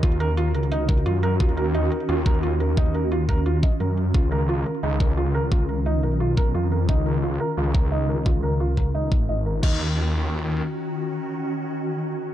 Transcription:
<<
  \new Staff \with { instrumentName = "Felt piano" } { \time 4/4 \key ees \minor \tempo 4 = 175 f'8 bes'8 f'8 bes'8 ees'8 bes'8 f'8 bes'8 | f'8 bes'8 ees'8 bes'8 f'8 bes'8 f'8 bes'8 | ees'8 bes'8 f'8 bes'8 f'8 ees''8 bes'8 r8 | f'8 bes'8 f'8 bes'8 ees'8 bes'8 f'8 bes'8 |
f'8 bes'8 ees'8 bes'8 f'8 bes'8 f'8 bes'8 | ees'8 bes'8 f'8 bes'8 f'8 bes'8 ees'8 bes'8 | f'8 bes'8 f'8 bes'8 ees'8 r8 ees''8 bes'8 | ees'8 r2. r8 |
r1 | }
  \new Staff \with { instrumentName = "Synth drone" } { \time 4/4 \key ees \minor << { ges'1~ | ges'1~ | ges'1 | f'1~ |
f'1~ | f'1~ | f'1 | <ees des' ges'>1~ |
<ees des' ges'>1 | } \\ { <ees des'>1~ | <ees des'>1~ | <ees des'>1~ | <ees des'>1~ |
<ees des'>1~ | <ees des'>1~ | <ees des'>1 | r1 |
r1 | } >> }
  \new Staff \with { instrumentName = "Detuned saw bass" } { \clef bass \time 4/4 \key ees \minor ees,4. des,4. ges,4 | ees,4. r8 ees,8 ees,4. | ees,4. ees,4 r8 ges,4 | des,4. r8 des,8 des,4. |
des,4. ces,4. f,4 | des,4. r8 des,8 des,4. | des,4. des,4. aes,,4 | ees,2. r4 |
r1 | }
  \new DrumStaff \with { instrumentName = "Drums" } \drummode { \time 4/4 <hh bd>16 hh16 hh8 hh8 hh16 hh16 hh8 <hh bd>16 hh16 hh8 hh8 | <hh bd>16 hh16 hh8 hh8 hh16 hh16 hh8 <hh bd>16 hh16 hh8 hh8 | <hh bd>16 hh16 hh8 hh8 <hh bd>16 hh16 hh8 <hh bd>16 hh16 hh8 hh8 | <hh bd>16 hh16 hh8 hh8 hh16 hh16 hh8 <hh bd>8 hh8 hh8 |
<hh bd>16 hh16 hh8 hh8 hh16 hh16 hh8 <hh bd>16 hh16 hh8 hh8 | <hh bd>16 hh16 hh8 hh8 hh16 hh16 hh8 bd8 hh8 hh8 | bd16 hh16 hh16 hh16 hh8 <hh bd>16 hh16 hh8 bd16 hh16 hh8 hh8 | <cymc bd>4 r4 r4 r4 |
r4 r4 r4 r4 | }
>>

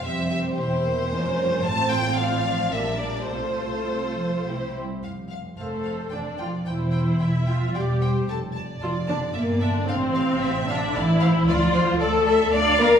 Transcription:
<<
  \new Staff \with { instrumentName = "Violin section" } { \time 3/4 \key c \phrygian \tempo 4 = 112 e''8 e''8 c''2 | \key f \major a''8 g''8 f''4 e''8 d''8 | c''2~ c''8 r8 | f''8 f''8 f''8 f''8 g''8 g''8 |
g''8 g''8 g''8 g''8 g''8 g''8 | a''8 a''8 a''8 a''8 e''8 e''8 | f''8 f''8 f''8 f''8 f''8 f''8 | d''8 d''8 d''8 d''8 d''8 d''8 | }
  \new Staff \with { instrumentName = "Violin section" } { \time 3/4 \key c \phrygian << { c''2 bes'4 | \key f \major c''4 d''4 d''4 | c''2 c''8 r8 | r4 c''4 d''4 |
c''4 e''4 d''8 c''8 | a'8 d''2~ d''8 | c''8 f''8 e''4 d''8 c''8 | d''8 c''8 d''8 e''8 f''4 | } \\ { g'2 f'4 | f'2 bes'4 | a'2 g'8 r8 | r2. |
r2. | r2. | r2. | r2. | } >> }
  \new Staff \with { instrumentName = "Viola section" } { \time 3/4 \key c \phrygian << { c'4 e'4 des'4 | \key f \major c'2 d'4 | f'2 e'8 r8 | r4 a'4 d'8 f'8 |
e'4. f'8 g'4 | r4 f'8 d'8 bes8 d'8 | c'4. d'8 e'4 | f'4 a'4 d''8 bes'8 | } \\ { g4 c'8 bes8 aes8 g8 | a4 a8 f8 g4 | a2 c'8 r8 | r2. |
r2. | r2. | r2. | r2. | } >> }
  \new Staff \with { instrumentName = "Cello section" } { \clef bass \time 3/4 \key c \phrygian f,4 e,4 f,4 | \key f \major a,2 bes,4 | c4 c8 f8 a8 g8 | r4 a4 d8 f8 |
e4. f8 g4 | r4 f8 d8 bes,8 d8 | c4. d8 e4 | f4 a4 d'8 bes8 | }
  \new Staff \with { instrumentName = "Double bass section" } { \clef bass \time 3/4 \key c \phrygian f,,4 e,,4 f,,4 | \key f \major a,,2 bes,,4 | c,2 c,8 r8 | f,,4 f,,4 f,,4 |
e,,4 e,,4 e,,4 | f,,4 f,,4 g,,4 | a,,4 a,,4 a,,4 | d,4 d,4 d,4 | }
>>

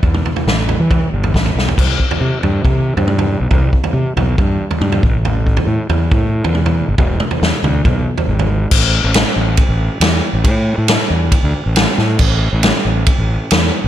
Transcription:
<<
  \new Staff \with { instrumentName = "Fingered electric bass" } { \clef bass \time 4/4 \key c \major \tempo 4 = 138 e,8 r8 a,,8. e8 r16 g,,8 a,,8 b,,8 | c,8 r8 c16 r16 g,8 c8. g,4 b,,16 | c,8 r8 c16 r16 b,,8 g,8 r8 g,8 a,,8~ | a,,4 a,16 r16 e,8 a,8. e,4 g,,16 |
e,,8 r8 e,16 r16 d,8 b,,8 r8 gis,,4 | a,,8. a,,8 r16 a,,8 r16 a,,8 r16 e,8 r16 a,,16 | a,8. a,8 r16 e,8 r16 d,16 r16 a,,8 r16 a,8 | a,,8. a,,8 r16 a,,8 r16 a,,8 r16 e,8 r16 a,,16 | }
  \new DrumStaff \with { instrumentName = "Drums" } \drummode { \time 4/4 <bd tomfh>16 toml16 tomfh16 tomfh16 sn8 tomfh8 <bd tomfh toml>8. tomfh16 <bd sn>16 tomfh16 sn16 tomfh16 | <cymc bd tomfh>8 bd16 tomfh16 r8 tomfh8 <bd tomfh>8. tomfh16 toml16 tomfh8. | <bd tomfh>8 bd16 tomfh16 r8 tomfh8 <bd tomfh>8. tomfh16 toml16 tomfh16 bd8 | tomfh8 bd16 tomfh16 r8 tomfh8 <bd tomfh>8. tomfh16 toml16 tomfh8. |
<bd tomfh>8 toml16 tomfh16 sn8 <tomfh toml>8 <bd tomfh>8. tomfh16 r16 tomfh8. | <cymc bd>4 <rb sn>4 <bd rb>4 <rb sn>4 | <bd rb>4 <rb sn>4 <bd rb>4 <rb sn>8 sn8 | <cymc bd>4 <rb sn>4 <bd rb>4 <rb sn>4 | }
>>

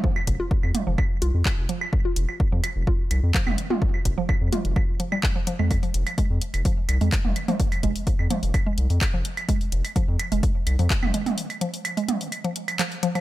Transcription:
<<
  \new Staff \with { instrumentName = "Synth arpeggio sound" } { \clef bass \time 4/4 \key f \minor \tempo 4 = 127 f16 r8 f'16 r8. f16 r8 f'16 r8. f16 r16 | r16 f'16 r8. f16 r8 f'16 r8. f16 r8 f'16 | r8. f16 r8 f'16 r8. f16 g16 r16 f16 f16 aes16 | r16 f16 r8 aes16 r8. f16 r8 aes16 r8. f16 |
r8 aes16 r8. f16 r8 aes16 r8. f16 r8 | aes16 r8. f16 r8 aes16 r8. f16 r8 aes16 r16 | r8 f16 r8 aes16 r8. f16 r8 f16 r16 f16 f16 | }
  \new Staff \with { instrumentName = "Analog synth bass" } { \clef bass \time 4/4 \key f \minor r8 f,,16 r8 f,16 r16 f,,16 r8 c,16 f,16 r16 f,,16 r8 | r8 f,,16 r8 f,16 r16 f,,16 r8 c,16 f,16 r16 f,,16 r8 | r8 f,,16 r8 f,16 r16 f,,16 r4. r16 f,16~ | f,16 r16 f,,16 r8 f,16 r16 f,,16 r8 c,16 f,16 r16 f,,16 r8 |
r8 f,,16 r8 f,16 r16 f,,16 r8 c,16 f,16 r16 f,,16 r8 | r8 f,,16 r8 f,16 r16 f,,16 r8 c,16 f,16 r16 f,,16 r8 | r1 | }
  \new DrumStaff \with { instrumentName = "Drums" } \drummode { \time 4/4 bd16 cl16 <hh bd>8 bd16 cl16 <hh toml>8 <cl bd>8 hh8 <hc cl bd>8 hh16 cl16 | bd8 hh16 cl16 bd8 <cl hh>8 bd8 <cl hh>8 <hc bd>16 <cl toml>16 hh16 toml16 | bd16 cl16 <hh bd>8 <cl bd>8 <hh toml>16 hh16 <cl bd>8 hh16 cl16 <hc bd>8 hh16 cl16 | <cl hh bd>16 hh16 hh16 <cl hh>16 <hh bd>8 hh16 <cl hh>16 <hh bd>8 <cl hh>16 hh16 <hc hh bd>16 toml16 <cl hh>16 <hh toml>16 |
<hh bd>16 <cl hh>16 <hh bd>16 hh16 <hh bd>16 cl16 <hh toml>16 hh16 <cl hh bd>8 hh16 hh16 <hc cl hh bd>8 hh16 <cl hh>16 | <hh bd>16 hh16 hh16 <cl hh>16 <hh bd>8 <cl hh>16 hh16 <hh bd>8 <cl hh>16 hh16 <hc hh bd>16 <cl toml>16 hh16 <hh toml>16 | hh16 <cl hh>16 hh16 hh16 <cl hh>16 hh16 <hh toml>16 hh16 <cl hh>16 hh16 hh16 <cl hh>16 <hc hh>16 hh16 hh16 <cl hh>16 | }
>>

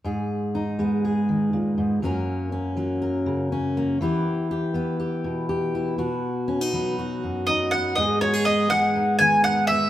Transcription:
<<
  \new Staff \with { instrumentName = "Mandolin" } { \time 4/4 \key gis \minor \tempo 4 = 121 r1 | r1 | r1 | r2. dis''8 fis''8 |
dis''8 cis''8 dis''8 fis''4 gis''8 fis''8 e''8 | }
  \new Staff \with { instrumentName = "Steel-string acoustic guitar" } { \time 4/4 \key gis \minor << { gis'4 dis'8 b8 gis'2 | <fis ais cis' ais'>4 cis'8 ais8 ais'4 cis'8 ais8 | <b e' g'>4 g'8 e'8 g'4 g'8 e'8 | fis'4 cis'16 dis'16 b8 fis'4 dis'8 b8 |
<gis b dis' gis'>8 fis'16 gis'16 b8 gis'8 dis'8 b8 dis'8 b8 | } \\ { gis,4. gis4 dis8 ais,8 gis,8 | fis,4. fis4 cis4. | e4. b4 b,4. | b,4. fis4 fis,4. |
gis,4. gis4 dis4. | } >> }
>>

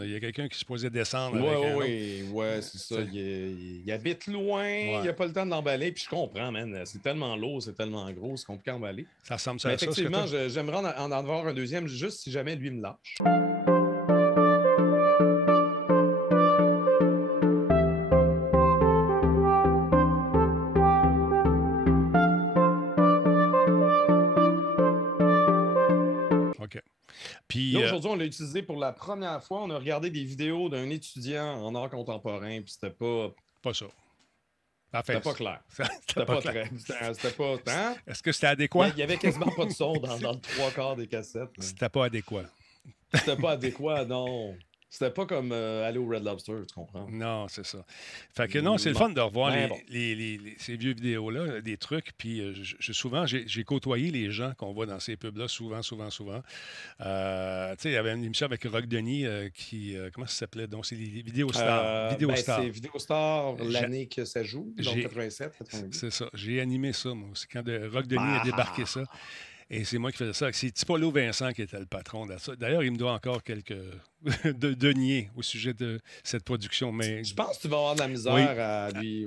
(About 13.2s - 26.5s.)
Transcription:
<<
  \new Staff \with { instrumentName = "Analog synth lead" } { \time 4/4 \key d \minor \tempo 4 = 108 f''16 r8 c''16 r8 d''8 d''8 c''16 r16 d''8. r16 | d''16 r8 c''16 r8 d''8. r16 c''16 r4 r16 | e''16 r8 c''16 r8 c''8 a'8 g'16 r16 g'8. r16 | c''16 r8 a'16 r8 g'8. r16 g'16 r4 r16 |
f''16 r8 c''16 r8 d''8 d''8 c''16 r16 d''8. r16 | d''16 r8 c''16 r8 d''8. r16 c''16 r4 r16 | }
  \new Staff \with { instrumentName = "Synth pluck" } { \time 4/4 \key d \minor <f d' a'>16 r8 <f d' g'>16 r8 <f d' a'>16 r16 <f d' a'>16 r8 <f d' a'>16 r8 <f d' a'>16 r16 | <f d' a'>16 r8 <f d' a'>16 r8 <f d' b'>16 r16 <f d' a'>16 r8 <f d' a'>16 r8 <f d' a'>16 r16 | <d, e c' g'>16 r8 <d, e c' g'>16 r8 <d, e c' g'>16 r16 <d, e c' g'>16 r8 <d, e c' g'>16 r8 <d, e c' g'>16 r16 | <d, e c' d'>16 r8 <d, e c' g'>16 r8 <d, e c' g'>16 r16 <d, e c' g'>16 r8 <d, e c' a'>16 r8 <d, e c' g'>16 r16 |
<f d' a'>16 r8 <f d' a'>16 r8 <f d' b'>16 r16 <f d' a'>16 r8 <f d' a'>16 r8 <f d' a'>16 r16 | <f d' e'>16 r8 <f d' a'>16 r8 <f d' a'>16 r16 <f d' g'>16 r8 <f d' c''>16 r8 <f d' a'>16 r16 | }
>>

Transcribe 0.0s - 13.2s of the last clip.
Il y a quelqu'un qui se posait descendre. Oui, oui, oui, ouais, c'est ça. Il, habite loin, il n'a pas le temps de l'emballer, puis je comprends, man. C'est tellement lourd, c'est tellement gros, c'est compliqué à emballer. Ça ressemble à ça. effectivement, j'aimerais en, en avoir un deuxième juste si jamais lui me lâche.